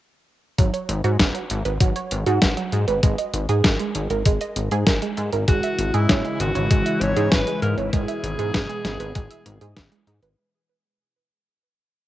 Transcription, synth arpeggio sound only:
0.58 F#3
0.74 C#5
1.04 F#4
1.19 B4
1.35 F#3
1.65 B4
1.81 F#3
1.96 C#5
2.27 F#4
2.42 B4
2.57 F#3
2.88 B4
3.03 G#3
3.19 D#5
3.49 G#4
3.64 A#4
3.80 G#3
4.10 A#4
4.26 G#3
4.41 D#5
4.72 G#4
4.87 A#4
5.02 G#3
5.33 A#4
5.48 G#3
5.64 E5
5.94 G#4
6.09 C#5
6.25 G#3
6.55 C#5
6.71 G#3
6.86 E5
7.17 G#4
7.32 C#5
7.47 G#3
7.78 C#5
7.93 G#3
8.08 E5
8.39 G#4
8.54 B4
8.70 G#3
9.00 B4
9.15 G#3
9.31 E5
9.61 G#4
9.77 B4
9.92 G#3
10.23 B4

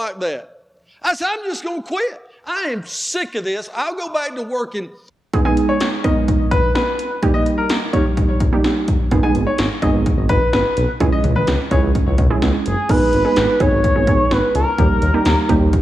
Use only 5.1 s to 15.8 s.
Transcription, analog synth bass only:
9.11 G#1
9.35 G#1
9.59 G#1
9.82 G#1
9.94 G#1
10.18 G#1
10.29 G#1
10.53 G#1
10.77 B1
11.00 C#2
11.24 C#2
11.48 C#2
11.71 C#2
11.83 C#2
12.07 C#2
12.18 C#2
12.42 C#2
12.66 F#1
12.89 G#1
13.13 G#1
13.37 G#1
13.60 G#1
13.72 G#1
13.96 G#1
14.07 G#1
14.31 G#1
14.55 C#2
14.78 D#2
15.02 D#2
15.26 D#2
15.49 D#2
15.61 D#2

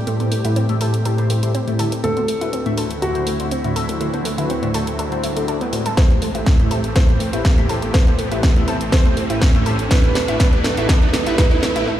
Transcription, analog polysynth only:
0.07 A2 A3 E4 G4 C5
0.20 A2 A3 E4 G4 C5
0.45 A2 A3 E4 G4 B4
0.69 A2 A3 E4 G4 E5
0.81 A2 A3 E4 G4 C5
1.05 A2 A3 E4 G4 C5
1.18 A2 A3 E4 G4 C5
1.43 A2 A3 E4 G4 C5
1.68 A2 A3 E4 G4 E5
1.79 D3 A3 E4 G4 E5
2.04 D3 A3 D4 F#4 C5
2.17 D3 A3 D4 F#4 C5
2.41 D3 A3 D4 F#4 B4
2.66 D3 A3 D4 F#4 E5
2.78 D3 A3 D4 F#4 C5
3.02 D3 A3 D4 F#4 C5
3.15 D3 A3 D4 F#4 C5
3.40 D3 A3 D4 F#4 C5
3.64 D3 A3 D4 F#4 E5
3.76 D3 A3 D4 F#4 E5
4.01 D3 A3 D4 F#4 C5
4.14 D3 A3 D4 F#4 C5
4.38 D3 A3 D4 F#4 B4
4.63 D3 A3 D4 F#4 E5
4.74 D3 A3 D4 F#4 C5
4.99 D3 A3 D4 F#4 C5
5.12 D3 A3 D4 F#4 C5
5.36 D3 A3 D4 F#4 D5
5.48 D3 A3 D4 F#4 D5
5.73 A2 A3 D4 F#4 C5
5.97 A2 A3 E4 G4 C5
6.10 A2 A3 E4 G4 C5
6.35 A2 A3 E4 G4 B4
6.59 A2 A3 E4 G4 E5
6.71 A2 A3 E4 G4 C5
6.96 A2 A3 E4 G4 C5
7.09 A2 A3 E4 G4 C5
7.33 A2 A3 E4 G4 B4
7.58 A2 A3 E4 G4 E5
7.69 A2 A3 E4 G4 C5
7.94 A2 A3 E4 G4 C5
8.07 A2 A3 E4 G4 C5
8.32 A2 A3 E4 G4 B4
8.56 A2 A3 E4 G4 E5
8.68 A2 A3 E4 G4 C5
8.92 A2 A3 E4 G4 C5
9.05 A2 A3 E4 G4 C5
9.30 A2 A3 E4 G4 B4
9.55 A2 A3 E4 G4 E5
9.66 A2 A3 E4 G4 C5
9.91 A2 A3 E4 G4 B4
10.04 A2 A3 E4 G4 B4
10.28 A2 A3 E4 G4 B4
10.40 A2 E4 G4 B4
10.53 A2 A3 E4 G4 B4
10.77 A2 A3 E4 G4 B4
10.89 A2 A3 E4 G4 B4
11.02 A2 A3 E4 G4 B4
11.26 A2 A3 E4 G4 B4
11.38 A2 A3 B4
11.51 A2 A3 E4 G4 B4
11.76 A2 A3 E4 G4 B4

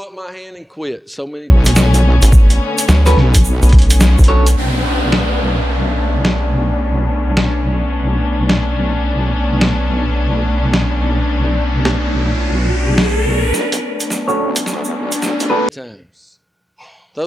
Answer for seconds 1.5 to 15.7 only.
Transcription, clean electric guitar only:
3.06 D4 F#4 A4 B4
4.28 D4 F#4 A4 C#5
14.28 D4 F#4 A4 C#5
15.50 D4 F#4 A4 B4

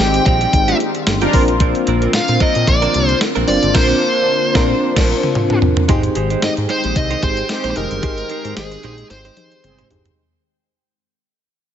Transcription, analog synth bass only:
0.00 G#1
0.26 A#1
0.53 G#1
1.07 G1
1.34 A#1
1.88 A#1
2.14 A#2
2.29 A#2
2.56 A#2
2.68 A#1
2.95 C2
3.36 A#1
3.48 G1
3.63 G#1
3.75 A#1
4.55 A#1
4.96 A#1
5.89 G#1
6.16 G#1
6.43 G#2
6.58 G#2
6.85 A#1
6.96 C2
7.23 G#1
7.64 A#1
7.77 F1
7.91 G1
8.03 G#1
8.45 G#2
8.57 G#1
8.84 A#1
9.10 G#1
9.64 G1
9.91 G1

